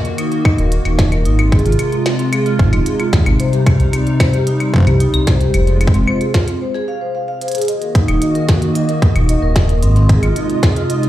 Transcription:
Already playing: analog synth pad D#3 A#3 F#4
0.05 vibraphone A#4, closed hi-hat
0.18 vibraphone D#4, closed hi-hat, claves
0.32 vibraphone D#4, closed hi-hat
0.45 vibraphone D#5, kick, claves
0.58 detuned saw bass D#1, vibraphone A#4, closed hi-hat
0.72 vibraphone F#4, closed hi-hat
0.85 detuned saw bass D#1, vibraphone D#4, closed hi-hat, claves
0.99 vibraphone D#5, kick, snare, closed hi-hat
1.12 vibraphone A#4, closed hi-hat, claves
1.25 detuned saw bass G#1, analog synth pad C3 G#3 F4, vibraphone D#4, closed hi-hat
1.39 vibraphone C4, closed hi-hat, claves
1.52 vibraphone G#4, kick, closed hi-hat
1.59 closed hi-hat
1.66 detuned saw bass G#1, vibraphone F4, closed hi-hat
1.72 closed hi-hat
1.79 vibraphone G#4, closed hi-hat, claves
1.92 vibraphone F4, closed hi-hat
2.06 vibraphone C4, snare, closed hi-hat, claves
2.19 vibraphone C4, closed hi-hat
2.33 vibraphone G#4, closed hi-hat, claves
2.46 vibraphone F4, closed hi-hat
2.59 detuned saw bass G#1, vibraphone D#4, kick
2.73 detuned saw bass D#1, vibraphone C4, closed hi-hat, claves
2.86 vibraphone G#4, closed hi-hat
3.00 vibraphone F4, closed hi-hat, claves
3.13 detuned saw bass D#2, vibraphone D#4, kick, snare, closed hi-hat
3.26 detuned saw bass G#1, vibraphone C4, closed hi-hat, claves
3.40 analog synth pad G3 D#4, vibraphone C5, closed hi-hat
3.53 vibraphone G4, closed hi-hat
3.66 vibraphone C5, kick, closed hi-hat, claves
3.80 detuned saw bass C2, vibraphone G4, closed hi-hat
3.93 vibraphone C4, closed hi-hat, claves
4.07 vibraphone C4, closed hi-hat
4.20 vibraphone C5, kick, snare, closed hi-hat, claves
4.33 vibraphone G4, closed hi-hat
4.47 vibraphone D#4, closed hi-hat
4.60 vibraphone C4, closed hi-hat, claves
4.74 vibraphone C5, kick
4.76 kick
4.78 kick
4.80 kick
4.83 kick
4.85 detuned saw bass C2, vibraphone G4, kick, closed hi-hat, claves
5.00 vibraphone D#4, closed hi-hat
5.14 detuned saw bass C2, vibraphone C4, closed hi-hat, claves
5.27 vibraphone C5, kick, snare, closed hi-hat
5.41 vibraphone G4, closed hi-hat
5.54 detuned saw bass F1, analog synth pad G#3 F4, vibraphone C5, closed hi-hat, claves
5.67 vibraphone G#4, closed hi-hat
5.81 vibraphone C4, closed hi-hat, claves
5.87 kick
5.94 detuned saw bass F1, vibraphone C4, closed hi-hat
6.08 vibraphone C5, claves
6.21 vibraphone G#4, closed hi-hat
6.34 vibraphone F4, kick, snare, closed hi-hat
6.48 vibraphone C4, closed hi-hat
6.61 vibraphone C5
6.75 vibraphone G#4
6.88 vibraphone F5
7.01 vibraphone C5
7.15 vibraphone F5
7.28 vibraphone F5
7.41 vibraphone C5, closed hi-hat
7.48 closed hi-hat
7.52 closed hi-hat
7.55 vibraphone G#4, closed hi-hat
7.58 closed hi-hat
7.62 closed hi-hat
7.65 analog synth pad D#3 A#3 F#4, synth texture D#5, closed hi-hat
7.68 vibraphone D#5, closed hi-hat
7.82 vibraphone A#4, closed hi-hat
7.95 vibraphone D#4, kick, closed hi-hat
8.08 detuned saw bass D#1, vibraphone D#4, closed hi-hat, claves
8.22 vibraphone D#5, closed hi-hat
8.35 vibraphone A#4, closed hi-hat
8.49 vibraphone F#4, kick, snare, closed hi-hat
8.62 vibraphone D#4, closed hi-hat
8.75 vibraphone D#5, closed hi-hat
8.89 vibraphone A#4, closed hi-hat
9.02 vibraphone F#4, kick, closed hi-hat
9.16 detuned saw bass D#1, vibraphone D#4, closed hi-hat, claves
9.29 vibraphone D#5, closed hi-hat
9.42 detuned saw bass D#1, vibraphone A#4
9.56 vibraphone D#5, kick, snare, closed hi-hat
9.69 vibraphone A#4, closed hi-hat
9.83 detuned saw bass G#1, analog synth pad C3 G#3 F4, vibraphone C4, closed hi-hat
9.96 vibraphone C4, closed hi-hat
10.09 vibraphone G#4, kick, closed hi-hat
10.23 detuned saw bass G#1, vibraphone F4, closed hi-hat, claves
10.36 vibraphone D#4, closed hi-hat
10.50 vibraphone C4, closed hi-hat
10.63 vibraphone G#4, kick, snare, closed hi-hat
10.76 vibraphone F4, closed hi-hat
10.90 vibraphone D#4, closed hi-hat
11.03 vibraphone C4, closed hi-hat

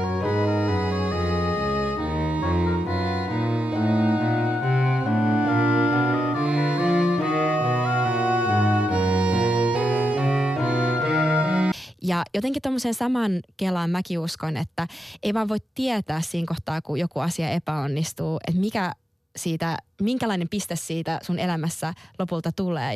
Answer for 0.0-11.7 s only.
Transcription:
Already playing: lute F#2 F#4 A#4, cello F#2, violin A#4
0.04 oboe C#5
0.20 lute B3 D#4 G#4
0.25 lute G#2, cello G#2, violin G#4, oboe B4
0.47 oboe A#4
0.68 lute F#2, cello F#2, oboe B4
0.91 oboe C#5
1.11 lute F2, cello F2, oboe D#5
1.57 cello C#2
1.99 lute D#2, cello D#2, violin D#4
2.42 lute F2, cello F2, oboe C#5
2.65 oboe A#4
2.86 lute F#2, cello F#2, violin F4, oboe B4
3.31 lute A#2, cello A#2, violin D#4
3.72 cello A2, lute C4 D#4 D#5, oboe F#5
3.76 lute A2
4.19 cello A#2, lute A#2
4.62 cello C3, lute C3, violin C4
5.05 cello A2, lute A2, violin D4, oboe F#5
5.45 lute A#3 D4 A#4, oboe F5
5.50 lute A#2, cello A#2
5.92 cello B2, lute B2
6.13 oboe D#5
6.34 cello D3, lute D3, violin F4, oboe D5
6.57 oboe B4
6.78 cello F3, lute F3, oboe D5
7.18 cello D#3, lute D#3 D#4 A#4, oboe D#5
7.23 violin F#4
7.63 cello B2, lute B2
7.85 oboe F5
8.05 cello A#2, lute A#2, oboe F#5
8.48 cello G#2, lute G#2
8.90 cello F#2, lute F#2, violin A#4
9.32 cello A#2, lute A#2
9.74 lute B2, cello B2, violin G#4
10.17 lute C#3, cello C#3, violin F#4
10.56 lute B2 D#4 B4, oboe F5
10.60 cello B2, violin F4
11.01 cello D#3, lute D#3, violin D#4
11.44 lute F#3, cello F#3

